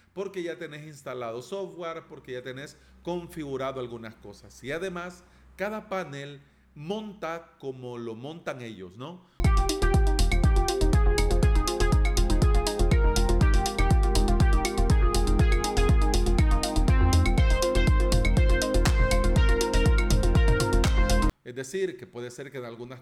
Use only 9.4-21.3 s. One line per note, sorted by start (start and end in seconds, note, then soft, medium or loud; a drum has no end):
9.44 17.34 G#3 medium
9.44 21.30 C4 medium
9.44 9.52 F4 medium
9.44 17.34 F4 medium
9.44 9.73 G4 loud
9.44 13.37 C5 medium
9.44 17.34 G5 medium
9.44 kick loud
9.44 closed hi-hat soft
9.44 claves soft
9.57 9.67 F1 medium
9.57 9.65 F4 medium
9.57 open hi-hat medium
9.69 9.81 D#4 medium
9.69 open hi-hat loud
9.82 9.91 F1 medium
9.82 9.90 F4 medium
9.82 10.11 G4 medium
9.82 closed hi-hat soft
9.94 10.02 F4 medium
9.94 kick loud
9.94 closed hi-hat soft
10.07 10.18 D#4 medium
10.07 closed hi-hat soft
10.19 10.29 F1 medium
10.19 10.27 F4 medium
10.19 open hi-hat loud
10.31 10.41 F1 medium
10.31 10.39 F4 medium
10.31 closed hi-hat soft
10.31 claves soft
10.44 10.56 D#4 medium
10.44 10.83 G4 medium
10.44 kick loud
10.44 closed hi-hat soft
10.56 10.66 F1 medium
10.56 10.64 F4 medium
10.56 closed hi-hat soft
10.68 10.76 F4 medium
10.68 open hi-hat loud
10.81 10.91 F1 medium
10.81 10.92 D#4 medium
10.81 closed hi-hat soft
10.93 11.01 F4 medium
10.93 11.32 G#4 loud
10.93 kick loud
10.93 closed hi-hat soft
11.06 11.15 F1 medium
11.06 11.14 F4 medium
11.18 11.28 F1 medium
11.18 11.30 D#4 medium
11.18 open hi-hat loud
11.18 claves soft
11.30 11.40 F1 medium
11.30 11.38 F4 medium
11.30 closed hi-hat soft
11.43 11.51 F4 medium
11.43 11.72 G#4 loud
11.43 kick loud
11.43 closed hi-hat soft
11.55 11.65 F1 medium
11.55 11.67 D#4 medium
11.55 closed hi-hat soft
11.68 11.76 F4 medium
11.68 open hi-hat loud
11.80 11.90 F1 medium
11.80 11.88 F4 medium
11.80 12.09 G#4 loud
11.80 open hi-hat medium
11.92 12.04 D#4 medium
11.92 kick loud
11.92 closed hi-hat soft
12.05 12.13 F4 medium
12.05 closed hi-hat soft
12.05 claves soft
12.17 12.27 F1 medium
12.17 12.25 F4 medium
12.17 open hi-hat loud
12.30 12.39 F1 medium
12.30 12.41 D#4 medium
12.30 closed hi-hat soft
12.42 12.50 F4 medium
12.42 12.81 G#4 medium
12.42 kick loud
12.42 closed hi-hat soft
12.54 12.64 F1 medium
12.54 12.62 F4 medium
12.54 closed hi-hat soft
12.67 12.79 D#4 medium
12.67 open hi-hat loud
12.79 12.89 F1 medium
12.79 12.87 F4 medium
12.79 closed hi-hat soft
12.91 13.00 F4 medium
12.91 13.31 A#4 medium
12.91 kick loud
12.91 closed hi-hat soft
12.91 claves soft
13.04 13.14 F1 medium
13.04 13.16 D#4 medium
13.16 13.26 F1 medium
13.16 13.24 F4 medium
13.16 open hi-hat loud
13.29 13.38 F1 medium
13.29 13.37 F4 medium
13.29 closed hi-hat soft
13.41 13.53 D#4 medium
13.41 13.70 G4 loud
13.41 17.34 A#4 medium
13.41 kick loud
13.41 closed hi-hat soft
13.54 13.63 F1 medium
13.54 13.61 F4 medium
13.54 open hi-hat medium
13.66 13.74 F4 medium
13.66 open hi-hat loud
13.78 13.88 F1 medium
13.78 13.90 D#4 medium
13.78 14.07 G4 medium
13.78 closed hi-hat soft
13.78 claves soft
13.91 13.99 F4 medium
13.91 kick loud
13.91 closed hi-hat soft
14.03 14.11 F4 medium
14.03 closed hi-hat soft
14.15 14.25 F1 medium
14.15 14.27 D#4 medium
14.15 open hi-hat loud
14.28 14.38 F1 medium
14.28 14.36 F4 medium
14.28 closed hi-hat soft
14.40 14.48 F4 medium
14.40 14.79 G4 medium
14.40 kick loud
14.40 closed hi-hat soft
14.53 14.62 F1 medium
14.53 14.64 D#4 medium
14.53 closed hi-hat soft
14.65 14.73 F4 medium
14.65 open hi-hat loud
14.65 claves soft
14.78 14.87 F1 medium
14.78 14.85 F4 medium
14.78 closed hi-hat soft
14.90 15.02 D#4 medium
14.90 15.29 G#4 loud
14.90 kick loud
14.90 closed hi-hat soft
15.02 15.12 F1 medium
15.02 15.10 F4 medium
15.14 15.25 F1 medium
15.14 15.23 F4 medium
15.14 open hi-hat loud
15.27 15.37 F1 medium
15.27 15.39 D#4 medium
15.27 closed hi-hat soft
15.39 15.47 F4 medium
15.39 15.69 G#4 loud
15.39 kick loud
15.39 closed hi-hat soft
15.52 15.62 F1 medium
15.52 15.60 F4 medium
15.52 closed hi-hat soft
15.52 claves medium
15.64 15.76 D#4 medium
15.64 open hi-hat loud
15.77 15.86 F1 medium
15.77 15.84 F4 medium
15.77 16.06 G#4 medium
15.77 open hi-hat medium
15.89 15.97 F4 medium
15.89 kick loud
15.89 closed hi-hat soft
16.01 16.13 D#4 medium
16.01 closed hi-hat soft
16.14 16.24 F1 medium
16.14 16.22 F4 medium
16.14 open hi-hat loud
16.26 16.36 F1 medium
16.26 16.34 F4 medium
16.26 closed hi-hat soft
16.38 16.51 D#4 medium
16.38 16.78 D#4 loud
16.38 kick loud
16.38 closed hi-hat soft
16.38 claves medium
16.51 16.61 F1 medium
16.51 16.59 F4 medium
16.51 closed hi-hat soft
16.63 16.71 F4 medium
16.63 open hi-hat loud
16.76 16.86 F1 medium
16.76 16.87 D#4 medium
16.76 closed hi-hat soft
16.88 17.27 C4 loud
16.88 16.96 F4 medium
16.88 kick loud
16.88 closed hi-hat soft
17.01 17.10 F2 medium
17.01 17.08 F4 medium
17.13 17.23 F2 medium
17.13 17.25 D#4 medium
17.13 open hi-hat loud
17.26 17.35 F1 medium
17.26 17.33 F4 medium
17.26 closed hi-hat soft
17.26 claves soft
17.38 21.30 G#3 medium
17.38 21.30 D#4 medium
17.38 17.46 F4 medium
17.38 21.30 A#4 medium
17.38 17.67 C5 loud
17.38 21.30 C5 medium
17.38 kick loud
17.38 closed hi-hat soft
17.38 claves medium
17.50 17.60 F1 medium
17.50 17.62 D#4 medium
17.50 open hi-hat medium
17.62 17.71 F4 medium
17.62 open hi-hat loud
17.75 17.85 F1 medium
17.75 17.83 F4 medium
17.75 18.04 C5 loud
17.75 closed hi-hat soft
17.87 17.99 D#4 medium
17.87 kick loud
17.87 closed hi-hat soft
18.00 18.08 F4 medium
18.00 closed hi-hat soft
18.12 18.22 F1 medium
18.12 18.20 F4 medium
18.12 mid tom medium
18.12 open hi-hat loud
18.25 18.34 F1 medium
18.25 18.36 D#4 medium
18.25 closed hi-hat soft
18.25 claves medium
18.37 18.45 F4 medium
18.37 18.76 C5 medium
18.37 kick loud
18.37 closed hi-hat soft
18.49 18.59 F1 medium
18.49 18.57 F4 medium
18.49 closed hi-hat soft
18.62 18.74 D#4 medium
18.62 open hi-hat loud
18.74 18.84 F1 medium
18.74 18.82 F4 medium
18.74 closed hi-hat soft
18.86 18.95 F4 medium
18.86 19.25 C5 loud
18.86 kick loud
18.86 clap loud
18.86 closed hi-hat soft
18.99 19.09 F1 medium
18.99 19.11 D#4 medium
18.99 mid tom medium
19.11 19.21 F1 medium
19.11 19.19 F4 medium
19.11 open hi-hat loud
19.11 claves medium
19.24 19.33 F1 medium
19.24 19.32 F4 medium
19.24 closed hi-hat soft
19.36 19.48 D#4 medium
19.36 19.65 A#4 loud
19.36 kick loud
19.36 closed hi-hat soft
19.49 19.58 F1 medium
19.49 19.56 F4 medium
19.49 closed hi-hat soft
19.61 19.69 F4 medium
19.61 open hi-hat loud
19.73 19.83 F1 medium
19.73 19.85 D#4 medium
19.73 20.03 A#4 medium
19.73 open hi-hat medium
19.86 19.94 F4 medium
19.86 kick loud
19.86 closed hi-hat soft
19.98 20.06 F4 medium
19.98 closed hi-hat soft
19.98 claves medium
20.10 20.20 F1 medium
20.10 20.22 D#4 medium
20.10 mid tom medium
20.10 open hi-hat loud
20.23 20.33 F1 medium
20.23 20.31 F4 medium
20.23 closed hi-hat soft
20.35 20.43 F4 medium
20.35 20.74 A#4 loud
20.35 kick loud
20.35 closed hi-hat soft
20.48 20.58 F1 medium
20.48 20.59 D#4 medium
20.48 closed hi-hat soft
20.48 mid tom loud
20.60 20.68 F4 medium
20.60 mid tom medium
20.60 open hi-hat loud
20.73 20.82 F1 medium
20.73 20.80 F4 medium
20.73 closed hi-hat soft
20.85 20.97 D#4 medium
20.85 21.24 C5 medium
20.85 kick loud
20.85 clap loud
20.85 closed hi-hat soft
20.85 claves medium
20.97 21.07 F1 medium
20.97 21.05 F4 medium
21.10 21.20 F1 loud
21.10 21.18 F4 medium
21.10 open hi-hat loud
21.22 21.30 F1 medium
21.22 21.30 D#4 medium
21.22 closed hi-hat soft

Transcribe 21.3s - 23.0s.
Es decir, que puede ser que algunas